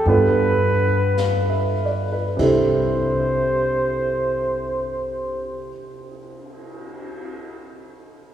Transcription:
0.06 G2 B3 D4 F4 A4 B4, brush sweep
1.17 F5, snare, hi-hat pedal
1.49 E5
1.85 D5
2.13 B4
2.37 C2 C3 C4 D4 E4 A4, kick, crash
2.43 C5
3.25 cymbal swell

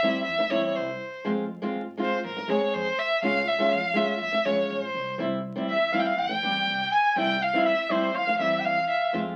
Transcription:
0.00 G3 C4 E4 E5
0.25 E2 E5
0.38 muted nylon-string guitar stroke
0.50 E2 G3 C4 E4 C#5
0.76 C2 C5
1.25 F2 G#3 C4 F4
1.62 G#3 C4 F4
1.75 G#2
1.97 G#3 C4 F4
2.02 C5
2.24 G#2 A#4
2.36 muted nylon-string guitar stroke
2.48 G#2 G#3 C4 G#4 C#5
2.74 F2 C5
2.99 E5
3.22 C#2 G#3 C#4 F4 F5
3.47 E5
3.58 G#3 C#4 F4
3.72 F2 F5
3.94 G#3 C#4 F4 E5
4.20 F2 E5
4.32 muted nylon-string guitar stroke
4.45 F2 G#3 C#4 F4 C#5
4.70 A#1 C#5
4.81 C5
4.94 C2
5.18 C2 G3 C4 E4
5.56 G3 C4 E4
5.68 E2 E5
5.92 G3 C4 E4 F5
5.99 G5
6.05 F5
6.17 E2 G5
6.29 muted nylon-string guitar stroke
6.42 E2 G3 C4 G4
6.67 C2
6.92 G#5
7.16 C2 G3 C4 E4 G5
7.42 F5
7.53 G3 C4 E4
7.65 E2 E5
7.90 G3 C4 E4 C5
8.15 E2 F5
8.27 muted nylon-string guitar stroke
8.39 E2 G3 C4 E4 E5
8.59 G5
8.65 E2 F5
8.90 E5
9.13 F2 G#3 C4 F4

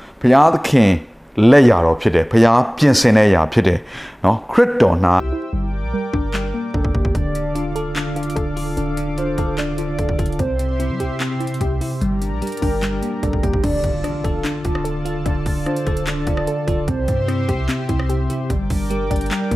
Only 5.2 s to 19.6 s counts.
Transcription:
Already playing: C2 C4 E4 G4 C5 E5 G5 E6
5.33 E4
5.53 G1 G3 A#4 D5 G5 D6
5.83 A#1
5.93 G3 A#4
6.13 G1 D4, kick
6.34 G3, clap
6.54 A#3
6.74 G1 D4 A4, kick
6.85 G1, kick
6.95 G1 A#3 G4, kick
7.05 G1, kick
7.15 D1 D3 D4 A4 D5 F5 D6, kick, closed hi-hat
7.35 D4, closed hi-hat
7.55 D4 F4, closed hi-hat
7.75 A4, closed hi-hat
7.95 D3 D4, clap, closed hi-hat
8.16 D4 F4, closed hi-hat
8.23 closed hi-hat
8.30 closed hi-hat
8.36 D1 D3 A4, kick, closed hi-hat
8.56 F4 A4, open hi-hat
8.77 D1 D3 D4, closed hi-hat
8.97 D4, closed hi-hat
9.18 D4 F4 C5, closed hi-hat
9.38 D1 A4, kick, closed hi-hat
9.58 D3 D4 D5, clap, closed hi-hat
9.78 D4 F4, closed hi-hat
9.99 D1 D3 A4, kick, closed hi-hat
10.09 D1, kick
10.19 D1 F4 A4, kick, closed hi-hat
10.26 closed hi-hat
10.32 closed hi-hat
10.39 C2 C3 C4 G4 C5 E5 C6, kick, closed hi-hat
10.59 C4, closed hi-hat
10.79 C4 E4, closed hi-hat
10.90 G3
11.00 C2 G4, closed hi-hat
11.20 C3 C4, clap, closed hi-hat
11.40 C4 E4, closed hi-hat
11.47 closed hi-hat
11.54 closed hi-hat
11.61 C2 C3 G4, kick, closed hi-hat
11.81 E4 G4, open hi-hat
12.01 G1 G3 G4 A#4 D5 A#5, closed hi-hat
12.22 D4, closed hi-hat
12.32 A#1
12.42 G3 G4 A#4, closed hi-hat
12.47 closed hi-hat
12.52 closed hi-hat
12.57 closed hi-hat
12.62 G1 D4 G5, kick, open hi-hat
12.82 G3, clap, closed hi-hat
13.02 A#3 D4, closed hi-hat
13.23 G1 G3 D4 A4, kick, closed hi-hat
13.33 G1, kick
13.43 G1 A#3 G4 G5, kick, closed hi-hat
13.54 G1, kick
13.63 D1 D3 D4 F4 A4 D5 A5, kick, closed hi-hat, crash, impact
13.84 D1 D4, kick, closed hi-hat
14.04 D4 F4, cross-stick, closed hi-hat
14.24 D1 A4, kick, closed hi-hat
14.44 D3 D4, clap, closed hi-hat
14.65 D1 D4 F4, kick, closed hi-hat
14.75 cross-stick
14.84 D3 A4, closed hi-hat
15.05 F4 A4, closed hi-hat
15.26 D1 D3 D4, kick, closed hi-hat
15.46 D1 D4, kick, open hi-hat
15.66 D4 F4 C5, cross-stick, closed hi-hat
15.76 closed hi-hat
15.87 D1 A4, kick, closed hi-hat
15.97 closed hi-hat
16.07 D3 D4 D5, clap, closed hi-hat
16.27 D1 D4 F4, kick, closed hi-hat
16.37 cross-stick
16.47 D3 A4, closed hi-hat
16.67 D1 F4 A4, kick, closed hi-hat
16.88 C2 C3 C4 G4 C5 E5 C6, kick, closed hi-hat
17.08 G2 C4, kick, closed hi-hat
17.28 C4 E4, cross-stick, closed hi-hat
17.49 C2 G4, kick, closed hi-hat
17.69 C3 C4, clap, closed hi-hat
17.89 C2 C4 E4, kick, closed hi-hat
17.99 cross-stick
18.09 C3 G4, closed hi-hat
18.30 E4 G4, closed hi-hat
18.50 G1 G3 A#4 D5 G5 D6, kick, closed hi-hat
18.70 G1 D4, kick, open hi-hat
18.90 G3 G4 A#4, closed hi-hat
19.11 G1 D4 G5, kick, closed hi-hat
19.16 closed hi-hat
19.21 closed hi-hat
19.26 closed hi-hat
19.31 G3, clap, closed hi-hat
19.51 G1 A#3 D4, kick, closed hi-hat

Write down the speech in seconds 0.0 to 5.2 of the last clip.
ဘုရားသခင်လက်ရတော်ဖြစ်တယ်ဖျားပြင်ဆင်တဲ့ရာဖြစ်တယ်နော်ခရစ်တော်၌